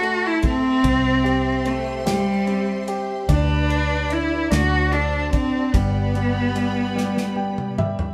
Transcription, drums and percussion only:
0.03 ride soft
0.42 kick medium
0.42 ride medium
0.84 kick loud
0.84 ride medium
1.26 ride soft
1.65 ride medium
2.07 snare loud
2.07 ride medium
2.47 ride soft
2.88 ride medium
3.29 kick loud
3.29 ride medium
3.70 ride soft
4.10 ride medium
4.51 snare loud
4.51 ride medium
4.92 ride soft
5.33 kick medium
5.33 ride medium
5.74 kick loud
5.74 ride medium
6.15 ride soft
6.56 ride medium
6.98 snare medium
7.17 snare medium
7.58 mid tom medium
7.78 mid tom loud
7.99 floor tom medium

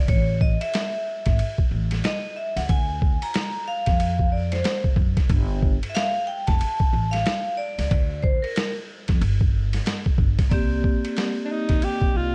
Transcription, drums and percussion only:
0.08 kick medium
0.08 ride medium
0.41 kick loud
0.61 ride medium
0.74 snare loud
0.74 hi-hat pedal medium
0.74 ride medium
1.26 kick medium
1.26 snare soft
1.26 ride medium
1.39 ride medium
1.58 kick medium
1.91 snare soft
1.91 ride medium
2.04 snare loud
2.04 hi-hat pedal soft
2.04 ride medium
2.56 snare soft
2.56 ride medium
2.69 kick loud
2.69 ride medium
3.02 kick medium
3.22 ride medium
3.34 snare loud
3.34 hi-hat pedal medium
3.34 ride medium
3.86 kick medium
3.86 snare soft
3.86 ride medium
4.00 ride medium
4.19 kick medium
4.52 snare soft
4.52 ride medium
4.64 snare loud
4.64 hi-hat pedal soft
4.64 ride medium
4.84 kick medium
4.96 kick medium
5.17 kick loud
5.17 snare soft
5.17 ride medium
5.30 kick loud
5.30 ride medium
5.63 kick loud
5.83 ride medium
5.95 snare loud
5.95 hi-hat pedal medium
5.95 ride medium
6.47 kick medium
6.47 snare soft
6.47 ride medium
6.61 ride medium
6.80 kick medium
7.13 snare soft
7.13 ride medium
7.26 snare loud
7.26 hi-hat pedal medium
7.26 ride medium
7.78 snare soft
7.78 ride medium
7.91 kick loud
7.91 ride medium
8.24 kick loud
8.44 ride medium
8.56 snare loud
8.56 hi-hat pedal medium
8.56 ride medium
9.08 kick medium
9.08 snare soft
9.08 ride medium
9.22 ride medium
9.41 kick medium
9.73 snare soft
9.73 ride medium
9.86 snare loud
9.86 hi-hat pedal soft
9.86 ride medium
10.06 kick medium
10.18 kick loud
10.39 kick loud
10.39 snare soft
10.39 ride medium
10.52 kick loud
10.52 ride medium
10.84 kick medium
11.05 ride medium
11.17 snare loud
11.17 hi-hat pedal medium
11.17 ride medium
11.69 kick medium
11.69 snare soft
11.69 ride medium
11.82 ride medium
12.02 kick medium

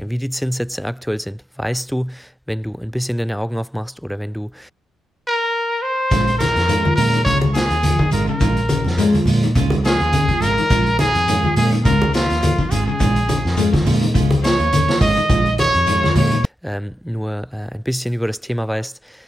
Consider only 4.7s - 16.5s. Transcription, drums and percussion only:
6.11 kick medium
6.11 snare soft
6.11 closed hi-hat medium
6.11 high conga soft
6.11 shekere medium
6.27 closed hi-hat soft
6.27 shekere soft
6.40 snare soft
6.40 closed hi-hat soft
6.40 high conga medium
6.40 shekere medium
6.56 snare soft
6.56 closed hi-hat soft
6.56 shekere soft
6.69 closed hi-hat medium
6.69 high conga soft
6.69 shekere medium
6.85 high conga medium
6.85 shekere soft
6.97 open hi-hat medium
6.97 low conga medium
6.97 shekere medium
7.13 closed hi-hat soft
7.13 shekere soft
7.26 kick medium
7.26 closed hi-hat medium
7.26 high conga soft
7.26 shekere medium
7.41 high conga medium
7.41 shekere soft
7.54 snare medium
7.54 closed hi-hat medium
7.54 shekere medium
7.70 closed hi-hat soft
7.70 shekere soft
7.83 closed hi-hat medium
7.83 high conga medium
7.83 shekere medium
7.98 kick medium
7.98 high conga medium
7.98 shekere soft
8.11 closed hi-hat medium
8.11 low conga medium
8.11 shekere medium
8.27 shekere soft
8.40 kick medium
8.40 closed hi-hat medium
8.40 high conga soft
8.40 shekere medium
8.57 closed hi-hat soft
8.57 shekere soft
8.69 closed hi-hat soft
8.69 high conga medium
8.69 shekere medium
8.84 snare soft
8.84 low conga medium
8.84 shekere soft
8.98 closed hi-hat medium
8.98 high conga soft
8.98 shekere medium
9.13 closed hi-hat soft
9.13 high conga medium
9.13 shekere soft
9.26 open hi-hat medium
9.26 high conga medium
9.26 low conga medium
9.26 shekere medium
9.42 closed hi-hat soft
9.42 shekere soft
9.55 kick medium
9.55 closed hi-hat medium
9.55 high conga soft
9.55 shekere medium
9.70 closed hi-hat soft
9.70 high conga medium
9.70 shekere soft
9.85 snare medium
9.85 closed hi-hat soft
9.85 shekere medium
10.00 closed hi-hat soft
10.00 shekere soft
10.13 closed hi-hat medium
10.13 high conga medium
10.13 shekere medium
10.28 kick medium
10.28 closed hi-hat soft
10.28 shekere soft
10.41 closed hi-hat soft
10.41 low conga medium
10.41 shekere medium
10.57 closed hi-hat soft
10.57 shekere soft
10.70 kick medium
10.70 closed hi-hat medium
10.70 shekere medium
10.86 closed hi-hat soft
10.86 shekere soft
10.99 closed hi-hat soft
10.99 high conga medium
10.99 shekere medium
11.15 closed hi-hat soft
11.15 low conga medium
11.15 shekere soft
11.28 closed hi-hat medium
11.28 high conga soft
11.28 shekere medium
11.43 high conga medium
11.43 shekere soft
11.56 open hi-hat medium
11.56 low conga medium
11.56 shekere medium
11.72 closed hi-hat soft
11.72 shekere soft
11.85 kick medium
11.85 closed hi-hat medium
11.85 shekere medium
12.01 high conga medium
12.01 shekere soft
12.14 snare medium
12.14 closed hi-hat medium
12.14 shekere medium
12.30 snare soft
12.30 closed hi-hat soft
12.30 shekere soft
12.43 closed hi-hat medium
12.43 high conga medium
12.43 shekere medium
12.58 kick medium
12.58 shekere soft
12.71 closed hi-hat medium
12.71 low conga medium
12.71 shekere medium
12.87 shekere soft
13.00 kick medium
13.00 closed hi-hat medium
13.00 shekere medium
13.16 closed hi-hat soft
13.16 shekere soft
13.29 closed hi-hat soft
13.29 high conga medium
13.29 shekere medium
13.45 snare soft
13.45 shekere soft
13.57 closed hi-hat medium
13.57 high conga soft
13.57 shekere medium
13.74 kick medium
13.74 snare soft
13.74 closed hi-hat soft
13.74 high conga medium
13.74 shekere soft
13.86 open hi-hat medium
13.86 high conga medium
13.86 low conga medium
13.86 shekere medium
14.02 closed hi-hat soft
14.02 shekere soft
14.15 kick medium
14.15 closed hi-hat medium
14.15 high conga soft
14.15 shekere medium
14.31 closed hi-hat soft
14.31 high conga medium
14.31 shekere soft
14.44 snare medium
14.44 closed hi-hat medium
14.44 shekere medium
14.59 closed hi-hat soft
14.59 shekere soft
14.72 closed hi-hat medium
14.72 high conga medium
14.72 shekere medium
14.88 snare medium
14.88 closed hi-hat soft
14.88 shekere soft
15.01 kick medium
15.01 open hi-hat medium
15.01 low conga medium
15.01 shekere medium
15.17 closed hi-hat soft
15.17 shekere soft
15.30 kick medium
15.30 closed hi-hat medium
15.30 high conga soft
15.30 shekere medium
15.45 closed hi-hat soft
15.45 shekere soft
15.58 closed hi-hat soft
15.58 high conga medium
15.58 shekere medium
15.74 closed hi-hat soft
15.74 shekere soft
15.87 closed hi-hat medium
15.87 high conga soft
15.87 shekere medium
16.03 snare soft
16.03 high conga medium
16.03 shekere soft
16.16 open hi-hat medium
16.16 high conga medium
16.16 low conga medium
16.16 shekere medium
16.31 closed hi-hat soft
16.31 shekere soft

